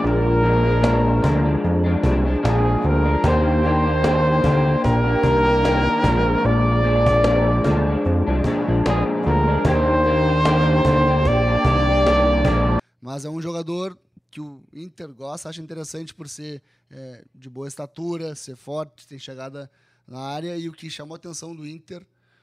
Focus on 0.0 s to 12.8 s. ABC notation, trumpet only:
X:1
M:4/4
L:1/8
Q:"Swing 16ths" 1/4=75
K:Eb
V:1 name="Trumpet"
B4 z2 A B | c4 B4 | d4 z2 A B | c4 d4 |]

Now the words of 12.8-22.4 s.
Mas é um jogador que o Inter gosta, acha interessante por ser é, de boa estatura, ser forte, tem chegada na área. E o que chamou a atenção do Inter